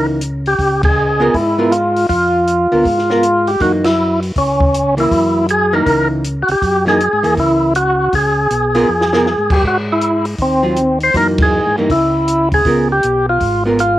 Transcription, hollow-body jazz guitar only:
Already playing: E3 A#3 D#4
1.20 B3 F4 A#4
1.59 B3 F4 A#4
2.72 B3 F4 A#4
3.10 B3 F4 A#4
3.60 E3 A#3 D#4
4.97 E3 A#3
5.73 E3 A#3 D#4
6.86 E3 A#3 D#4
7.23 E3 A#3
8.75 B3 F4 A#4
9.13 B3 F4 A#4
10.63 F#3 C4 F4
11.15 E3 A#3 D#4
11.78 E3 A#3 D#4
12.66 B3 F4 A#4
13.66 B3 F4 A#4

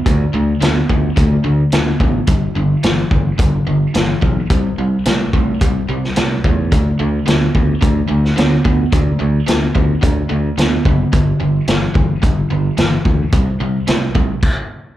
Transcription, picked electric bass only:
0.06 D2
0.34 D2
0.62 D2
0.90 D2
1.18 D2
1.45 D2
1.73 D2
2.00 A1
2.28 G1
2.56 G1
2.84 G1
3.11 G1
3.39 G1
3.67 G1
3.95 G1
4.23 B1
4.51 C2
4.78 C2
5.06 C2
5.34 C2
5.61 C2
5.89 C2
6.18 C2
6.44 E2
6.72 D2
7.00 D2
7.28 D2
7.55 D2
7.82 D2
8.10 D2
8.38 D2
8.65 D2
8.93 D2
9.21 D2
9.48 D2
9.76 D2
10.03 D2
10.31 D2
10.58 D2
10.85 F#1
11.13 G1
11.41 G1
11.68 G1
11.95 G1
12.23 G1
12.51 G1
12.78 G1
13.06 D2
13.33 C2
13.60 C2
13.88 C2
14.15 C2

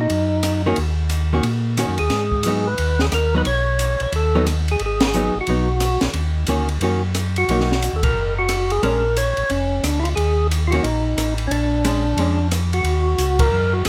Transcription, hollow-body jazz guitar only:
0.66 D#3 A#3 C#4 F#4
1.33 D#3 A#3 C#4 F#4
1.78 D#3 A#3 C#4 F#4
2.46 F#3 B3 D#4
3.34 F#3 B3 D#4
4.35 F#3 B3 D#4
5.14 F#3 B3 D#4
5.48 F#3 B3 D#4
6.48 D#3 A#3 C#4 F#4
6.82 D#3 A#3 C#4 F#4
7.50 F#3 A#3 D#4
8.83 G#3 C#4 D4
10.73 D#3 A#3 C#4 F#4
11.85 G#3 C#4 D4
12.19 G#3 C#4 D4

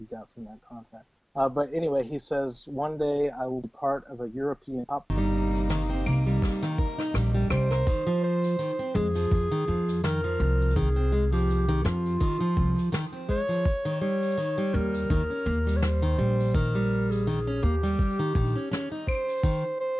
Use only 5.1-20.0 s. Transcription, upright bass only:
Already playing: G1
6.06 C2
7.14 A#1
7.50 C2
8.95 F2
9.32 F2
9.68 F2
10.40 C2
11.85 F2
12.57 C2
14.74 D#2
15.10 D#2
15.46 D#2
16.18 A#1
17.63 D#2
18.35 A#1

